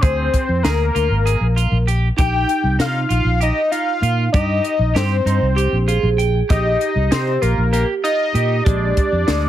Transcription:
0.01 fretless electric bass D2, clean electric guitar G#4, analog synth lead C5, kick, closed hi-hat
0.34 kick, closed hi-hat
0.49 fretless electric bass F2
0.63 fretless electric bass D2, clean electric guitar G#4, analog synth lead A#4, snare, closed hi-hat
0.95 fretless electric bass D2, clean electric guitar F4, closed hi-hat
1.10 fretless electric bass G#1
1.26 clean electric guitar G#4, closed hi-hat
1.40 fretless electric bass A#1
1.56 clean electric guitar F4, closed hi-hat
1.71 fretless electric bass A#1
1.87 clean electric guitar G4, closed hi-hat
2.17 fretless electric bass A#1, vibraphone D#4, clean electric guitar G4, analog synth lead G5, kick, closed hi-hat
2.49 closed hi-hat
2.63 fretless electric bass C2
2.79 fretless electric bass C3, clean electric guitar D#4, analog synth lead F5, snare, closed hi-hat
3.09 fretless electric bass A#1, clean electric guitar F4, analog synth lead F5, closed hi-hat
3.24 fretless electric bass A#1
3.40 clean electric guitar G4, analog synth lead D#5, closed hi-hat
3.71 clean electric guitar D#4, analog synth lead F5, closed hi-hat
4.02 fretless electric bass A#2, clean electric guitar F4, closed hi-hat
4.33 fretless electric bass G2, clean electric guitar G4, analog synth lead D#5, kick, closed hi-hat
4.65 closed hi-hat
4.79 fretless electric bass A#1
4.94 fretless electric bass G2, clean electric guitar G4, analog synth lead C5, snare, closed hi-hat
5.25 fretless electric bass G2, clean electric guitar D#4, closed hi-hat
5.41 fretless electric bass C2
5.56 vibraphone G4, clean electric guitar G4, closed hi-hat
5.72 fretless electric bass A#1
5.88 clean electric guitar F4, vibraphone G#4, closed hi-hat
6.03 fretless electric bass A#1
6.18 clean electric guitar G5, closed hi-hat
6.49 fretless electric bass A#1, clean electric guitar G4, vibraphone G4, analog synth lead D#5, kick, closed hi-hat
6.81 closed hi-hat
6.95 fretless electric bass C2
7.11 fretless electric bass C3, clean electric guitar D#4, analog synth lead C5, snare, closed hi-hat
7.42 fretless electric bass A#1, clean electric guitar F4, analog synth lead A#4, closed hi-hat
7.58 fretless electric bass A#1
7.72 clean electric guitar G4, analog synth lead A#4, closed hi-hat
8.04 clean electric guitar F4, analog synth lead D#5, closed hi-hat
8.34 fretless electric bass A#2, clean electric guitar G4, closed hi-hat
8.64 fretless electric bass A#1, clean electric guitar G#3, vibraphone G4, analog synth lead D5, kick, closed hi-hat
8.97 kick, closed hi-hat
9.12 fretless electric bass F2
9.27 fretless electric bass D2, clean electric guitar G#3, snare, closed hi-hat

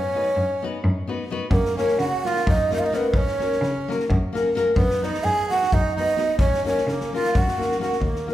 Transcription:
Already playing: cello F#2, accordion C#4, ney C#5
0.14 nylon-string guitar B3 D#4 F#4 B4
0.37 cello F#2
0.62 nylon-string guitar B3 D#4 F#4 B4
0.84 cello F#2
1.07 nylon-string guitar B3 D#4 F#4 B4
1.31 nylon-string guitar B3 D#4 F#4 B4
1.51 cello F#2, accordion A#3, ney A#4, kick
1.65 snare
1.77 nylon-string guitar A#3 C#4 F#4 A#4, accordion C#4, ney C#5, snare
1.88 snare
1.98 cello C#3, accordion F#4, ney F#5, snare
2.24 nylon-string guitar A#3 C#4 F#4 A#4, accordion F4, ney F5, snare
2.36 snare
2.47 cello F#2, accordion D#4, ney D#5, kick
2.70 nylon-string guitar A#3 C#4 F#4 A#4, accordion D#4, ney D#5, snare
2.79 accordion F4, ney F5
2.83 accordion D#4, ney D#5
2.92 nylon-string guitar A#3 C#4 F#4 A#4, accordion B3, ney B4, snare
3.13 cello F#2, accordion C#4, ney C#5, kick
3.28 snare
3.40 nylon-string guitar A#3 C#4 F#4 A#4, snare
3.52 snare
3.61 cello C#3, snare
3.88 nylon-string guitar A#3 C#4 F#4 A#4, snare
4.00 snare
4.10 cello F#2, kick
4.33 nylon-string guitar A#3 C#4 F#4 A#4, snare
4.55 nylon-string guitar A#3 C#4 F#4 A#4, snare
4.76 cello F#2, accordion B3, ney B4, kick
4.90 snare
5.02 nylon-string guitar B3 D#4 F#4 B4, accordion D#4, ney D#5, snare
5.14 snare
5.23 cello F#2, accordion G#4, ney G#5, snare
5.50 nylon-string guitar B3 D#4 F#4 B4, accordion F#4, ney F#5, snare
5.63 snare
5.72 cello F#2, accordion D#4, ney D#5, kick
5.95 nylon-string guitar B3 D#4 F#4, accordion D#4, ney D#5
5.99 nylon-string guitar B4
6.17 nylon-string guitar B3 D#4 F#4 B4, snare
6.39 cello F#2, accordion C#4, ney C#5, kick
6.54 snare
6.65 nylon-string guitar A#3 C#4 F#4 A#4, accordion C#4, ney C#5, snare
6.78 snare
6.87 cello C#3, accordion A#3, ney A#4, snare
7.00 snare
7.13 nylon-string guitar A#3 C#4 F#4 A#4, accordion F4, ney F5, snare
7.25 snare
7.35 cello F#2, accordion F#4, ney F#5, kick
7.48 snare
7.58 nylon-string guitar A#3 C#4 F#4 A#4, snare
7.71 snare
7.79 nylon-string guitar A#3 C#4 F#4 A#4, accordion F#4, ney F#5, snare
7.92 snare
8.00 cello D#2, kick
8.05 accordion A#3, ney A#4
8.16 snare
8.27 nylon-string guitar A#3 D#4 F#4 A#4, snare

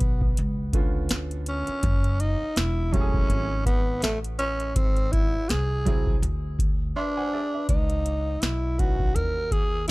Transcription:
Already playing: upright bass B1, tenor saxophone B3
0.00 kick, closed hi-hat
0.21 kick
0.37 upright bass C#2, closed hi-hat
0.73 grand piano D3 B3 C#4 F4, kick, closed hi-hat
1.09 upright bass D2, snare, closed hi-hat
1.31 closed hi-hat
1.46 tenor saxophone C#4, closed hi-hat
1.67 muted upright bass stroke, closed hi-hat
1.83 upright bass F#1, kick, closed hi-hat
2.04 closed hi-hat
2.20 tenor saxophone D#4, closed hi-hat
2.42 muted upright bass stroke
2.56 upright bass E1, tenor saxophone E4, snare, closed hi-hat
2.92 grand piano F#3 A3 E4 G4, tenor saxophone C#4, kick, closed hi-hat
3.01 grand piano G#4
3.14 kick
3.30 upright bass G#1, closed hi-hat
3.66 tenor saxophone B3, kick, closed hi-hat
4.02 upright bass A1, tenor saxophone A3, snare, closed hi-hat
4.24 closed hi-hat
4.39 tenor saxophone C#4, closed hi-hat
4.60 closed hi-hat
4.75 upright bass G#1, tenor saxophone C4, kick, closed hi-hat
4.97 closed hi-hat
5.12 tenor saxophone E4, kick, closed hi-hat
5.34 muted upright bass stroke
5.49 upright bass C2, tenor saxophone G#4, snare, closed hi-hat
5.85 grand piano F#3 C4 E4 G#4, kick, closed hi-hat
6.07 kick
6.22 upright bass D2, closed hi-hat
6.59 kick, closed hi-hat
6.96 tenor saxophone D4, grand piano B4 E5 C6
7.17 grand piano C5 F#5 G#5
7.33 grand piano G#4 D5 E5
7.54 grand piano B4 E5
7.69 upright bass C#2, tenor saxophone D#4, kick, closed hi-hat
7.90 closed hi-hat
8.06 closed hi-hat
8.41 upright bass B1, tenor saxophone E4, snare, closed hi-hat
8.78 grand piano E3 C#4 D#4 B4, tenor saxophone F#4, kick, closed hi-hat
9.00 kick
9.15 upright bass D#2, tenor saxophone A#4, closed hi-hat
9.51 tenor saxophone G#4, kick, closed hi-hat
9.87 grand piano E3, tenor saxophone E4

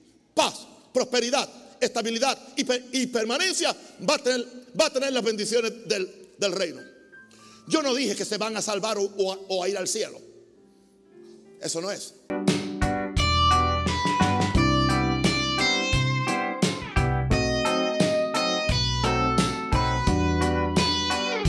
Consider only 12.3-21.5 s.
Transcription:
Already playing: reed electric piano G3 B3 D4 F#4
12.48 snare, closed hi-hat, tambourine
12.82 clean electric guitar G3 B3 D4 F#4, kick, closed hi-hat
13.17 fingered electric bass E1, overdriven electric guitar D5, kick, closed hi-hat
13.51 clean electric guitar G3 B3 D4 F#4, closed hi-hat
13.86 overdriven electric guitar B4, snare
14.05 snare
14.20 fingered electric bass G2, clean electric guitar G3 B3 D4 F#4, snare
14.40 snare
14.54 fingered electric bass C2, reed electric piano G3 C4 D4 E4, overdriven electric guitar D5, kick, closed hi-hat
14.89 clean electric guitar G3 B3 E4 G4, closed hi-hat
15.24 overdriven electric guitar D5, snare, closed hi-hat, tambourine
15.58 clean electric guitar G3 B3 E4 G4, overdriven electric guitar C5, closed hi-hat
15.93 fingered electric bass C3, kick, closed hi-hat
16.27 clean electric guitar G3 B3 E4 G4, closed hi-hat
16.62 snare, closed hi-hat, tambourine
16.82 muted fingered electric bass stroke
16.96 fingered electric bass C2, clean electric guitar G3 B3 E4 G4, kick, closed hi-hat
17.30 fingered electric bass B1, reed electric piano A3 C4 D#4 F#4, overdriven electric guitar D#5, kick, closed hi-hat
17.65 clean electric guitar F#3 C4 D#4 A4, closed hi-hat
18.00 snare, closed hi-hat, tambourine
18.34 clean electric guitar F#3 C4 D#4 A4, overdriven electric guitar D#5, closed hi-hat
18.69 fingered electric bass B1, overdriven electric guitar B4, kick, closed hi-hat
19.04 clean electric guitar F#3 C4 D#4 A4, reed electric piano A3 C4 D#4 F#4, overdriven electric guitar A4, closed hi-hat
19.38 snare, closed hi-hat, tambourine
19.72 fingered electric bass B1, clean electric guitar F#3 C4 D#4 A4, overdriven electric guitar B4, kick, closed hi-hat
20.07 fingered electric bass E2, reed electric piano G3 B3 D4 F#4, kick, closed hi-hat
20.41 clean electric guitar G3 B3 D4 F#4, closed hi-hat
20.76 overdriven electric guitar B4, snare, closed hi-hat, tambourine
21.10 clean electric guitar G3 B3 D4 F#4, closed hi-hat
21.45 fingered electric bass E3, kick, closed hi-hat

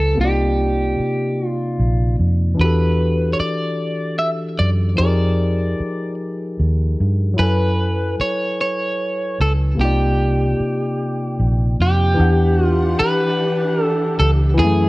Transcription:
Already playing: fingered electric bass C#2, tine electric piano F#3 E4 A4 B4 G#5, clean electric guitar A4
0.15 tine electric piano C3 A#3
0.19 fingered electric bass C2, tine electric piano D4 F4, clean electric guitar G4
0.25 tine electric piano D#4 D5
0.99 muted fingered electric bass stroke
1.48 clean electric guitar F4
1.79 fingered electric bass A#1
2.20 fingered electric bass F2
2.55 tine electric piano E3 D4
2.59 fingered electric bass E2, tine electric piano F#4 G4, clean electric guitar B4
2.65 tine electric piano A4
3.33 clean electric guitar C#5
3.40 clean electric guitar D5, muted fingered electric bass stroke
4.19 clean electric guitar E5
4.59 fingered electric bass F#2, clean electric guitar D5
4.96 fingered electric bass F2, tine electric piano F3 D#4, clean electric guitar D5
5.00 tine electric piano G4 G#4
5.05 tine electric piano A#4
5.80 muted fingered electric bass stroke
6.60 fingered electric bass D#2
7.01 fingered electric bass G2
7.34 tine electric piano F#3 E4
7.39 fingered electric bass F#2, tine electric piano A4 G#5, clean electric guitar B4
7.44 tine electric piano B4
8.20 clean electric guitar C#5, muted fingered electric bass stroke
8.61 clean electric guitar C#5
9.40 fingered electric bass C#2, clean electric guitar A4
9.75 tine electric piano C3 A#3
9.79 fingered electric bass C2, tine electric piano D#4 F4, clean electric guitar G4
9.85 tine electric piano D5
10.60 muted fingered electric bass stroke
11.39 fingered electric bass A#1
11.79 fingered electric bass F2, clean electric guitar G4
12.14 tine electric piano E3 D4, string section G4 F#5
12.18 fingered electric bass E2, string section E3 D4, tine electric piano F#5
12.24 tine electric piano G4
12.64 clean electric guitar F4
13.00 clean electric guitar B4, muted fingered electric bass stroke
13.84 clean electric guitar A4
14.20 fingered electric bass C#2, clean electric guitar A4
14.55 tine electric piano E3 E4, string section E3 E4
14.59 fingered electric bass F#2, string section A3, clean electric guitar G#4
14.64 tine electric piano A3

